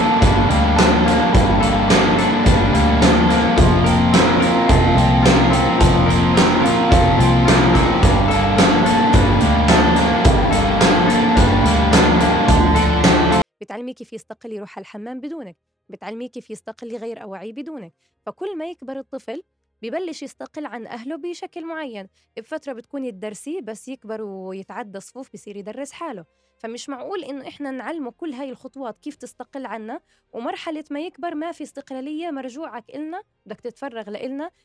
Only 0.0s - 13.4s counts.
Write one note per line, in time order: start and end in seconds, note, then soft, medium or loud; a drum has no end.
0.00 0.49 G2 medium
0.00 0.48 G3 medium
0.00 0.49 G3 medium
0.00 0.48 A#3 medium
0.00 0.78 A#3 medium
0.00 1.05 A#3 medium
0.00 0.22 D4 medium
0.00 1.33 D4 medium
0.00 0.75 A4 medium
0.00 1.33 A4 medium
0.21 0.45 G1 medium
0.21 1.61 G3 medium
0.21 0.75 D4 medium
0.21 1.05 D4 medium
0.21 kick loud
0.21 closed hi-hat medium
0.49 1.20 D2 medium
0.49 1.31 G3 medium
0.49 1.34 G3 medium
0.49 1.04 A#3 medium
0.49 closed hi-hat medium
0.76 2.19 A#3 medium
0.76 2.17 D4 medium
0.76 1.88 A4 medium
0.76 snare loud
0.76 closed hi-hat medium
1.04 1.60 A#3 medium
1.04 1.88 A#3 medium
1.04 1.89 D4 medium
1.04 snare soft
1.04 closed hi-hat medium
1.32 2.27 G1 loud
1.32 2.72 G2 medium
1.32 2.72 G3 medium
1.32 1.60 G3 medium
1.32 kick medium
1.32 closed hi-hat medium
1.60 2.74 G3 medium
1.60 2.73 A#3 medium
1.60 2.16 A4 medium
1.60 closed hi-hat medium
1.88 3.28 A#3 medium
1.88 2.45 D4 medium
1.88 2.99 A4 medium
1.88 snare loud
1.88 closed hi-hat medium
2.17 3.03 A#3 medium
2.17 3.57 D4 medium
2.17 3.57 A4 medium
2.17 closed hi-hat medium
2.44 2.69 G1 medium
2.44 3.56 G3 medium
2.44 3.00 D4 medium
2.44 3.30 D4 medium
2.44 kick loud
2.44 closed hi-hat medium
2.73 3.43 D2 medium
2.73 3.57 G3 medium
2.73 3.58 G3 medium
2.73 3.28 A#3 medium
2.73 closed hi-hat medium
3.00 3.86 A#3 medium
3.00 3.57 D4 medium
3.00 3.56 A4 medium
3.00 snare loud
3.00 closed hi-hat medium
3.28 3.85 A#3 medium
3.28 4.12 A#3 medium
3.28 3.58 D4 medium
3.28 snare soft
3.28 closed hi-hat medium
3.56 4.50 F1 medium
3.56 4.68 F3 medium
3.56 4.94 F3 medium
3.56 4.97 F3 medium
3.56 kick loud
3.56 closed hi-hat medium
3.84 4.97 A#3 medium
3.84 4.96 C4 medium
3.84 4.39 A#4 medium
3.84 closed hi-hat medium
4.12 5.49 C4 medium
4.12 5.24 A#4 medium
4.12 4.69 A#4 medium
4.12 snare loud
4.12 closed hi-hat medium
4.40 5.80 F4 medium
4.40 5.22 F4 medium
4.40 6.06 A#4 medium
4.40 closed hi-hat medium
4.67 4.92 F1 medium
4.67 5.78 F3 medium
4.67 5.21 F4 medium
4.67 5.50 A#4 medium
4.67 kick loud
4.67 closed hi-hat medium
4.95 5.65 C2 medium
4.95 5.77 F3 medium
4.95 6.08 A#3 medium
4.95 5.51 C4 medium
4.95 closed hi-hat medium
5.23 6.63 F4 medium
5.23 6.35 A#4 medium
5.23 snare loud
5.23 closed hi-hat loud
5.50 6.33 C4 medium
5.50 6.07 C4 medium
5.50 6.37 A#4 medium
5.50 closed hi-hat medium
5.78 6.73 F1 medium
5.78 7.16 F3 medium
5.78 7.19 F3 medium
5.78 6.90 F3 medium
5.78 kick loud
5.78 closed hi-hat medium
6.06 7.19 A#3 medium
6.06 7.18 C4 medium
6.06 6.61 A#4 medium
6.06 closed hi-hat medium
6.34 7.72 C4 medium
6.34 7.46 A#4 medium
6.34 6.91 A#4 medium
6.34 snare loud
6.34 closed hi-hat medium
6.61 8.03 F4 medium
6.61 7.44 F4 medium
6.61 8.28 A#4 medium
6.65 closed hi-hat medium
6.89 7.15 F1 medium
6.89 8.03 F3 medium
6.89 7.44 F4 medium
6.89 7.73 A#4 medium
6.89 kick loud
6.89 closed hi-hat medium
7.18 7.88 C2 medium
7.18 8.01 F3 medium
7.18 8.87 A#3 medium
7.18 7.73 C4 medium
7.18 closed hi-hat medium
7.45 8.02 F4 medium
7.45 8.58 A#4 medium
7.45 snare loud
7.45 closed hi-hat loud
7.73 8.02 C4 medium
7.73 8.03 C4 medium
7.73 11.23 A#4 medium
7.73 kick medium
7.73 snare soft
7.73 closed hi-hat medium
8.02 8.96 G1 loud
8.02 9.42 G2 medium
8.02 9.40 G3 medium
8.02 8.30 G3 medium
8.02 kick loud
8.02 closed hi-hat medium
8.28 9.41 G3 medium
8.28 9.41 A#3 medium
8.28 8.85 A4 medium
8.28 closed hi-hat medium
8.57 9.95 A#3 medium
8.57 9.14 D4 medium
8.57 9.69 A4 medium
8.57 snare loud
8.57 closed hi-hat medium
8.57 tambourine medium
8.85 9.69 A#3 medium
8.85 11.08 D4 medium
8.85 10.26 A4 medium
8.85 closed hi-hat medium
9.13 9.37 G1 medium
9.13 10.54 G3 medium
9.13 9.68 D4 medium
9.13 9.97 D4 medium
9.13 kick loud
9.13 closed hi-hat medium
9.40 10.12 D2 medium
9.40 10.22 G3 medium
9.40 10.25 G3 medium
9.40 9.96 A#3 medium
9.40 closed hi-hat medium
9.68 11.07 A#3 medium
9.68 11.35 D4 medium
9.68 10.80 A4 medium
9.68 snare loud
9.68 closed hi-hat medium
9.68 tambourine medium
9.96 10.78 A#3 medium
9.96 10.51 A#3 medium
9.96 10.80 D4 medium
9.96 snare soft
9.96 closed hi-hat medium
10.23 11.18 G1 medium
10.23 11.65 G2 medium
10.23 11.61 G3 medium
10.23 10.53 G3 medium
10.23 kick loud
10.23 closed hi-hat medium
10.51 11.63 G3 medium
10.51 11.64 A#3 medium
10.51 11.06 A4 medium
10.51 closed hi-hat medium
10.79 12.19 A#3 medium
10.79 11.38 D4 medium
10.79 11.92 A4 medium
10.79 snare loud
10.79 closed hi-hat medium
10.79 tambourine loud
11.07 11.90 A#3 medium
11.07 12.76 D4 medium
11.07 12.74 A4 medium
11.07 closed hi-hat medium
11.36 11.60 G1 medium
11.36 12.47 G3 medium
11.36 11.91 D4 medium
11.36 12.20 D4 medium
11.36 kick loud
11.36 closed hi-hat medium
11.63 12.34 D2 medium
11.63 12.46 G3 medium
11.63 12.49 G3 medium
11.63 12.19 A#3 medium
11.63 closed hi-hat medium
11.91 12.48 A#3 medium
11.91 13.42 D4 medium
11.91 13.04 A4 medium
11.91 snare loud
11.91 closed hi-hat loud
11.91 tambourine medium
12.20 12.49 A#3 medium
12.20 13.03 D4 medium
12.20 closed hi-hat medium
12.47 13.41 D2 loud
12.47 13.42 D3 medium
12.47 13.42 F3 medium
12.47 kick loud
12.47 closed hi-hat medium
12.75 13.42 F3 medium
12.75 13.42 D4 medium
12.75 13.31 A4 medium
12.75 closed hi-hat medium
13.04 13.42 A3 medium
13.04 13.42 D4 medium
13.04 13.42 A4 medium
13.04 snare loud
13.04 closed hi-hat medium
13.04 tambourine loud
13.31 13.42 A3 medium
13.31 13.42 F4 medium
13.31 13.42 A4 medium
13.31 closed hi-hat medium